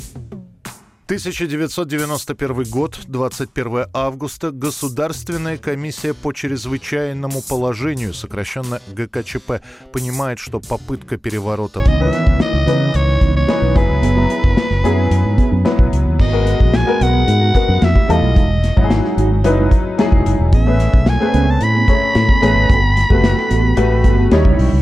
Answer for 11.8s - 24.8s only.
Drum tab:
CC |----------------|----------------|x---------------|----------------|
HH |x-x-x-x-x-x-x-x-|x-x-x-x-x-x-x-x-|--x-x-x-x-x-x-x-|x-x-x-x-x-x-x-x-|
SD |--o-oo------o---|----oo------o---|----oo------o---|--o-oo------o---|
BD |o--o------o---o-|---o------o--o--|o--o------o--o--|o--o------o--o--|

CC |----------------|----------------|
HH |x-x-x-x-x-x-x-x-|x-x-x-x-x-x-x-o-|
SD |--o-oo------o---|--o-oo------o---|
BD |o--o------o--o--|o--o------o--o--|